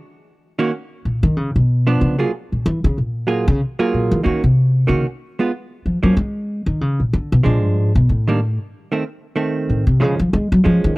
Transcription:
0.59 D#3 A#3 C#4 F#4
1.05 A#2
1.23 D#3
1.37 C#3
1.56 B2
1.87 F3 B3 D4
2.01 C#3
2.18 F#3 A#3 F4 G#4
2.52 A#2
2.66 E3
2.84 C#3
2.98 A#2
3.27 F#3 A#3 F4 G#4
3.48 C#3
3.79 F#3 A#3 F4 G#4
3.94 A#2
4.11 E3
4.23 D#3 A#3 C#4 F#4
4.44 C3
4.87 C#3 D#3 A#3 C#4 F#4
5.39 G#3 B3 F4
5.86 F3
6.03 F3 F#3 A#3 C#4
6.17 G#3
6.66 D#3
6.81 C#3
7.00 A#2
7.13 D3
7.32 B2
7.43 A#2 F3 G#3 D4
7.64 G2
7.78 G#2
7.95 B2
8.09 A2
8.28 D#3 G3 A#3 D4
8.92 D#3 A3 C4
9.36 D#3 A3 C4
9.69 A2
9.87 C3
10.00 C#3 F3 G#3 C#4
10.19 F3
10.33 G#3
10.52 F#3
10.64 F3 G#3 C#4
10.84 D#3

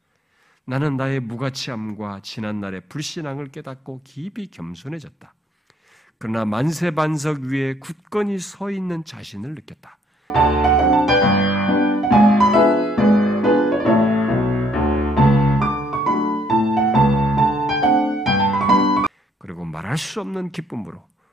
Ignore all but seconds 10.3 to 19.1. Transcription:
10.34 D2 D3 D5 F#5 A5
10.64 F#5
10.78 F#3 C4 D4 F#5
10.93 A5
11.08 B4 D5 G5
11.22 G1 G2
11.68 G3 B3 D4
12.03 F#5
12.11 G#1 G#2 D5 F5 G#5
12.40 B5
12.53 F3 B3 D4 G#4 B4 E5
12.97 G#1 G#2 G#4 B4 D5
13.43 F3 B3 D4 F4 G#4 B4
13.72 C#5
13.80 D5
13.85 A1 A2 E4 A4 C#5
14.28 B1 B2
14.73 D2 D3
15.17 C#2 C#3 A5
15.60 D3 D6
15.93 C#6
16.06 F#3 A3 D4 B5
16.49 A2 A5
16.77 F#5
16.94 C#2 C#3 A5
17.37 D3 A5
17.69 G5
17.82 A3 C4 D4 F#5
18.26 G2 G5
18.40 A5
18.53 B5
18.61 C#6
18.68 G3 B3 D4 B5
18.96 C#6

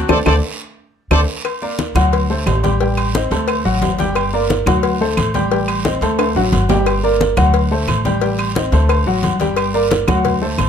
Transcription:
0.09 D2 A4 C5 D5, high bongo, high conga, high timbale, long guiro, claves
0.26 D2 A4 C5 D5, high bongo, high conga, high timbale, long guiro, claves
1.11 D2 A4 C5 D5, high bongo, high conga, high timbale, long guiro, claves
1.45 cowbell, high conga, low agogo, long guiro, claves
1.62 A#3 A#4 D5, high conga, low agogo
1.79 cowbell, high conga, short guiro
1.95 D2 F#3 F#4 F#5, cowbell, high conga, low conga, low agogo, short guiro, claves
2.13 cowbell, high conga, low agogo, long guiro
2.30 A3 A4 C5, high conga
2.46 A1, cowbell, high conga, low timbale, low agogo, short guiro, claves
2.63 G3 G4 G5, cowbell, high conga, low agogo, short guiro
2.81 G3 G4 G5, cowbell, high conga, long guiro
2.97 cowbell, high conga, low agogo, claves
3.15 C4 C5 D#5, cowbell, high conga, short guiro
3.31 D2 A3 A4 C5, cowbell, high conga, low agogo, short guiro
3.48 cowbell, high conga, low agogo, long guiro, claves
3.65 A1 F#3 F#4 F#5, high conga
3.82 G1, cowbell, high conga, low timbale, low agogo, short guiro
3.99 G3 G4 G5, cowbell, high conga, short guiro
4.15 cowbell, high conga, low agogo, long guiro, claves
4.33 A#3 A#4 D5, high conga, low agogo
4.50 cowbell, high conga, short guiro
4.66 D2 F#3 F#4 F#5, cowbell, high conga, low conga, low agogo, short guiro, claves
4.83 cowbell, high conga, low agogo, long guiro
5.00 A3 A4 C5, high conga
5.17 A1, cowbell, high conga, low agogo, short guiro, claves
5.34 G3 G4 G5, cowbell, high conga, low agogo, short guiro
5.51 G3 G4 G5, cowbell, high conga, long guiro
5.68 cowbell, high conga, low agogo, claves
5.85 C4 C5 D#5, cowbell, high conga, short guiro
6.01 D2 A3 A4 C5, cowbell, high conga, low agogo, short guiro
6.19 cowbell, high conga, high timbale, low agogo, long guiro, claves
6.35 A1 F#3 F#4 F#5, high conga, high timbale
6.52 G1, cowbell, high conga, low agogo, short guiro
6.69 G3 G4 G5, cowbell, high conga, low timbale, short guiro
6.86 cowbell, high conga, low agogo, long guiro, claves
7.03 A#3 A#4 D5, high conga, low agogo
7.20 cowbell, high conga, short guiro
7.37 D2 F#3 F#4 F#5, cowbell, high conga, low conga, low agogo, short guiro, claves
7.54 cowbell, low agogo, long guiro
7.71 A3 A4 C5, high conga
7.87 A1, cowbell, high conga, low agogo, short guiro, claves
8.05 G3 G4 G5, cowbell, high conga, low agogo, short guiro
8.21 G3 G4 G5, cowbell, high conga, long guiro
8.39 cowbell, high conga, low agogo, claves
8.55 C4 C5 D#5, cowbell, high conga, short guiro
8.72 D2 A3 A4 C5, cowbell, low agogo, short guiro
8.89 cowbell, high conga, low agogo, long guiro, claves
9.06 A1 F#3 F#4 F#5, high conga
9.23 G1, cowbell, high conga, low agogo, short guiro
9.40 G3 G4 G5, cowbell, high conga, short guiro
9.56 cowbell, high conga, low agogo, long guiro, claves
9.74 A#3 A#4 D5, high conga, low agogo
9.91 cowbell, high conga, short guiro
10.08 D2 F#3 F#4 F#5, cowbell, high conga, low conga, low agogo, short guiro, claves
10.25 cowbell, high conga, low conga, low agogo, long guiro
10.42 A3 A4 C5, high conga
10.58 A1, cowbell, high conga, low agogo, short guiro, claves

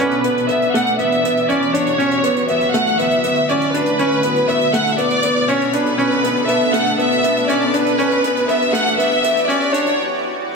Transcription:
Already playing: B3 B4
0.00 E3 C#4 F#4 G4 D5
0.11 closed hi-hat
0.24 B3, closed hi-hat
0.37 closed hi-hat
0.48 B3 E5, closed hi-hat
0.62 closed hi-hat
0.74 A3 F#5, closed hi-hat
0.86 closed hi-hat
0.99 B3 E5, closed hi-hat
1.12 closed hi-hat
1.23 B3, closed hi-hat
1.37 closed hi-hat
1.49 C#4 D5, closed hi-hat
1.62 closed hi-hat
1.73 D4 C#5, closed hi-hat
1.86 closed hi-hat
1.98 D3 A3 C#4 E4, closed hi-hat
2.11 closed hi-hat
2.23 B3, closed hi-hat
2.36 closed hi-hat
2.48 B3 E5, closed hi-hat
2.61 closed hi-hat
2.73 A3 F#5, closed hi-hat
2.86 closed hi-hat
2.99 B3 E5, closed hi-hat
3.11 closed hi-hat
3.23 B3, closed hi-hat
3.35 closed hi-hat
3.49 C#4 D5, closed hi-hat
3.61 closed hi-hat
3.73 D4 B4, closed hi-hat
3.86 closed hi-hat
3.99 B2 B3 C#4 D4 A4, closed hi-hat
4.12 closed hi-hat
4.23 B3, closed hi-hat
4.36 closed hi-hat
4.48 B3 E5, closed hi-hat
4.61 closed hi-hat
4.73 A3 F#5, closed hi-hat
4.87 closed hi-hat
4.91 E5
4.98 B3 D5, closed hi-hat
5.10 closed hi-hat
5.23 B3, closed hi-hat
5.36 closed hi-hat
5.48 C#4 C#5, closed hi-hat
5.61 closed hi-hat
5.73 D4 B4, closed hi-hat
5.86 closed hi-hat
5.98 C#4, closed hi-hat
6.12 closed hi-hat
6.24 B3, closed hi-hat
6.36 closed hi-hat
6.48 B3 E5, closed hi-hat
6.61 closed hi-hat
6.73 A3 F#5, closed hi-hat
6.86 closed hi-hat
6.98 B3 E5, closed hi-hat
7.12 closed hi-hat
7.23 B3, closed hi-hat
7.37 closed hi-hat
7.48 C#4 D5, closed hi-hat
7.61 closed hi-hat
7.73 D4 B4, closed hi-hat
7.86 closed hi-hat
7.97 E3 B3 C#4 F#4 G4 D5, closed hi-hat
8.11 closed hi-hat
8.24 B3, closed hi-hat
8.37 closed hi-hat
8.48 B3 E5, closed hi-hat
8.62 closed hi-hat
8.73 A3 F#5, closed hi-hat
8.87 closed hi-hat
8.98 B3 E5, closed hi-hat
9.11 closed hi-hat
9.23 B3, closed hi-hat
9.37 closed hi-hat
9.48 C#4 D5, closed hi-hat
9.61 closed hi-hat
9.72 D4 C#5, closed hi-hat
9.86 closed hi-hat
9.98 D3 A3 E4 C#5

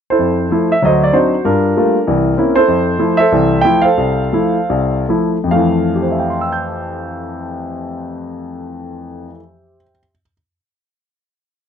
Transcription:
0.10 E4 A4 C5
0.19 F2
0.50 F3 A3 E4
0.72 E5
0.82 D2 F#3 F#4 D#5
0.86 C5
1.03 D5
1.13 F#3 C4 D4 D#4 F#4 C5
1.45 G2 D4 F4 A#4
1.77 G3 A3 A#3 F4
2.07 C2 E3
2.37 A#3 C4 C#4 E4
2.56 E4 A4 C5
2.68 F2
2.99 F3 A3 E4
3.17 A4 C5 E5
3.32 C2 E3
3.61 F3 A3 E4 G5
3.82 A4 C5 F5
3.97 C2
4.33 F3 A3 E4
4.69 C2
5.09 F3 A3 E4
5.44 F2 F3
5.51 A3 F5
5.56 E3
5.96 G4
6.02 C5
6.11 E5
6.19 G5
6.30 C6
6.41 E6
6.52 G6

